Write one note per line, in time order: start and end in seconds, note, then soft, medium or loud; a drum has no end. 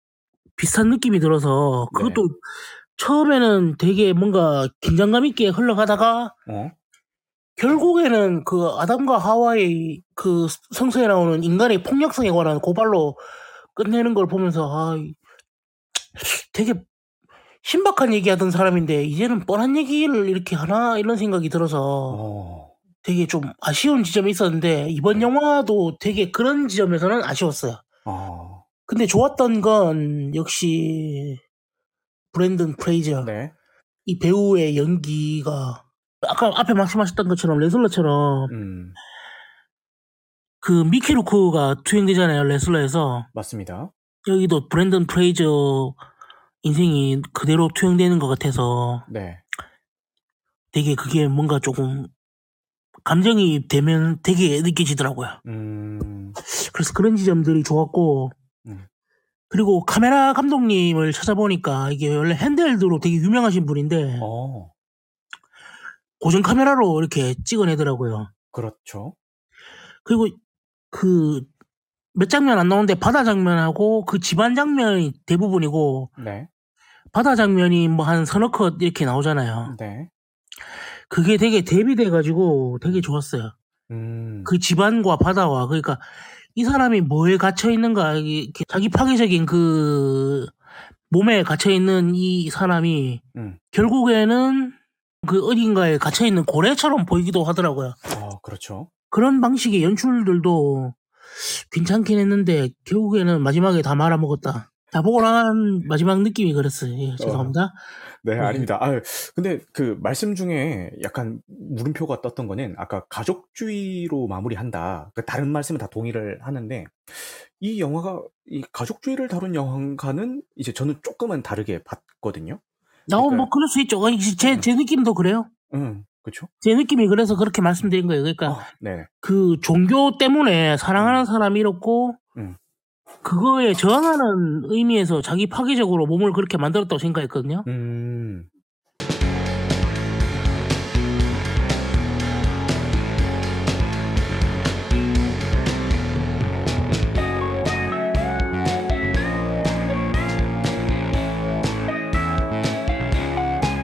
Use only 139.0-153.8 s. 139.00 147.13 F#3 medium
139.00 147.12 A3 medium
139.00 147.12 A4 medium
139.00 147.13 C#5 medium
139.10 snare medium
139.21 139.80 F#1 loud
139.21 139.83 F#2 loud
139.21 kick medium
139.21 ride medium
139.46 ride medium
139.70 snare medium
139.70 ride medium
139.83 140.18 A1 medium
139.83 140.20 A2 medium
139.83 kick medium
139.95 ride medium
140.20 140.32 F#1 medium
140.20 140.32 F#2 medium
140.20 kick medium
140.20 ride medium
140.33 140.45 F#1 medium
140.33 140.44 F#2 medium
140.45 140.57 F#1 medium
140.45 140.56 F#2 loud
140.45 kick medium
140.45 ride medium
140.57 140.81 F#1 medium
140.57 140.78 F#2 medium
140.70 snare loud
140.70 ride loud
140.94 141.30 B1 medium
140.94 141.32 B2 loud
140.94 kick loud
140.94 ride medium
141.20 kick loud
141.20 ride medium
141.31 141.43 F#1 medium
141.31 141.45 F#2 medium
141.44 141.56 F#1 medium
141.44 141.58 F#2 medium
141.44 ride medium
141.57 141.92 C2 medium
141.57 141.95 C3 loud
141.57 kick medium
141.69 snare loud
141.69 ride medium
141.94 142.41 E1 medium
141.94 142.44 E2 loud
141.94 kick loud
141.94 ride medium
142.20 ride medium
142.44 142.67 F#1 medium
142.44 142.68 F#2 loud
142.44 kick medium
142.44 ride medium
142.68 142.92 E1 medium
142.68 142.93 E2 loud
142.68 snare loud
142.68 ride medium
142.93 143.17 A1 medium
142.93 143.18 A2 loud
142.93 kick loud
142.93 ride medium
143.18 143.77 F#1 medium
143.18 143.80 F#2 loud
143.18 kick medium
143.18 ride medium
143.43 ride medium
143.67 snare loud
143.67 ride medium
143.80 144.15 A1 medium
143.80 144.17 A2 medium
143.80 kick medium
143.93 ride medium
144.16 144.29 F#1 medium
144.16 144.28 F#2 medium
144.16 kick medium
144.16 ride medium
144.29 144.41 F#1 medium
144.29 144.40 F#2 medium
144.41 144.54 F#1 medium
144.41 144.52 F#2 loud
144.41 kick loud
144.41 ride medium
144.54 144.78 F#1 medium
144.54 144.74 F#2 medium
144.65 snare loud
144.65 ride medium
144.91 145.26 B1 medium
144.91 145.29 B2 loud
144.91 kick loud
144.91 ride medium
145.15 kick medium
145.15 ride medium
145.28 145.40 F#1 medium
145.28 145.38 F#2 medium
145.40 145.53 F#1 medium
145.40 145.53 F#2 medium
145.40 ride medium
145.53 145.88 C2 medium
145.53 145.90 C3 loud
145.53 kick medium
145.66 snare loud
145.66 ride medium
145.90 146.37 E1 medium
145.90 146.40 E2 medium
145.90 kick medium
145.90 ride medium
146.16 high tom medium
146.40 146.64 F#1 medium
146.40 146.65 F#2 medium
146.40 mid tom medium
146.66 146.89 E1 medium
146.66 146.91 E2 medium
146.66 snare medium
146.78 mid tom medium
146.90 147.13 A1 medium
146.90 147.14 A2 loud
146.90 snare medium
147.03 kick medium
147.13 147.60 F#1 medium
147.13 149.12 F#3 medium
147.13 147.64 F#3 medium
147.13 149.12 A3 soft
147.13 147.64 A3 medium
147.13 149.12 C#4 soft
147.13 147.66 C#4 medium
147.13 147.65 F#4 medium
147.13 149.11 A4 medium
147.13 kick medium
147.13 open hi-hat soft
147.18 147.41 D#5 medium
147.41 147.66 C#5 medium
147.64 147.87 F#1 medium
147.64 148.13 F#3 medium
147.64 147.90 A3 medium
147.64 147.90 C#4 medium
147.64 147.88 F#4 medium
147.64 147.89 D#5 medium
147.64 snare medium
147.64 open hi-hat soft
147.89 148.15 A3 medium
147.89 148.16 C#4 medium
147.89 148.16 F#4 medium
147.89 148.16 E5 medium
148.15 148.37 C#2 medium
148.15 148.64 F#3 medium
148.15 148.64 A3 medium
148.15 148.66 C#4 medium
148.15 148.65 F#4 medium
148.15 148.93 F#5 medium
148.15 kick medium
148.15 open hi-hat soft
148.40 kick medium
148.52 148.74 F#2 medium
148.65 149.13 F#3 medium
148.65 148.90 A3 medium
148.65 148.91 C#4 medium
148.65 148.88 F#4 medium
148.65 snare medium
148.65 open hi-hat soft
148.90 149.14 A3 medium
148.90 149.15 C#4 medium
148.90 149.13 F#4 medium
148.90 149.16 E5 medium
148.90 kick medium
149.03 149.14 F#1 medium
149.13 149.58 A#1 medium
149.13 149.63 A#2 medium
149.13 151.11 F3 medium
149.13 149.64 F3 medium
149.13 151.11 A#3 medium
149.13 149.64 A#3 medium
149.13 153.83 C#4 medium
149.13 149.65 C#4 medium
149.13 149.65 F4 medium
149.13 151.11 A#4 medium
149.13 149.86 D#5 medium
149.13 kick medium
149.13 open hi-hat soft
149.64 150.09 A#1 medium
149.64 150.14 A#2 medium
149.64 150.13 F3 medium
149.64 149.90 A#3 medium
149.64 149.90 C#4 medium
149.64 149.88 F4 medium
149.64 snare medium
149.64 open hi-hat soft
149.90 150.14 A#3 soft
149.90 150.14 C#4 medium
149.90 150.14 F4 medium
149.90 150.13 C#5 medium
150.14 150.69 A#1 medium
150.14 150.63 F3 medium
150.14 150.64 A#3 medium
150.14 150.65 C#4 medium
150.14 150.65 F4 medium
150.14 150.85 F5 medium
150.14 kick medium
150.14 open hi-hat soft
150.28 snare soft
150.39 kick medium
150.64 151.12 F3 medium
150.64 150.90 A#3 medium
150.64 150.90 C#4 medium
150.64 150.89 F4 medium
150.64 snare medium
150.64 open hi-hat soft
150.77 151.10 A#1 medium
150.89 151.13 A#3 soft
150.89 151.14 C#4 medium
150.89 151.13 F4 medium
150.89 kick medium
151.12 151.57 A1 medium
151.12 151.61 A2 medium
151.12 151.62 E3 medium
151.12 153.10 A3 medium
151.12 151.63 A3 medium
151.12 151.64 C#4 medium
151.12 153.09 E4 medium
151.12 151.64 E4 medium
151.12 153.10 C#5 medium
151.12 kick medium
151.12 open hi-hat soft
151.63 151.85 A1 medium
151.63 152.13 A2 medium
151.63 152.13 E3 medium
151.63 151.88 A3 medium
151.63 151.89 C#4 medium
151.63 151.87 E4 medium
151.63 snare medium
151.63 open hi-hat soft
151.88 152.13 A3 soft
151.88 152.15 C#4 medium
151.88 152.15 E4 medium
151.88 152.14 D#5 medium
152.13 152.35 E2 medium
152.13 152.61 E3 medium
152.13 152.62 A3 medium
152.13 152.63 C#4 medium
152.13 152.64 E4 medium
152.13 152.89 E5 medium
152.13 kick medium
152.13 open hi-hat soft
152.38 kick medium
152.51 152.72 A2 medium
152.62 153.11 E3 medium
152.62 152.89 A3 medium
152.62 152.89 C#4 medium
152.62 152.87 E4 medium
152.62 snare medium
152.62 open hi-hat soft
152.88 153.12 A3 soft
152.88 153.14 C#4 medium
152.88 153.11 E4 medium
152.88 153.35 F5 medium
152.88 kick medium
153.00 153.11 B1 medium
153.10 153.56 C#2 medium
153.10 153.60 C#3 medium
153.10 153.61 F3 medium
153.10 153.83 G#3 medium
153.10 153.61 G#3 medium
153.10 153.83 F4 medium
153.10 153.83 C#5 medium
153.10 kick loud
153.10 open hi-hat soft
153.14 153.62 C#4 medium
153.14 153.62 F4 medium
153.37 153.62 F#5 medium
153.62 153.83 C#2 medium
153.62 153.83 C#3 medium
153.62 153.83 F3 medium
153.62 153.83 G#3 medium
153.62 153.83 C#4 medium
153.62 153.83 F4 medium
153.62 153.83 G#5 medium
153.62 snare medium
153.62 open hi-hat soft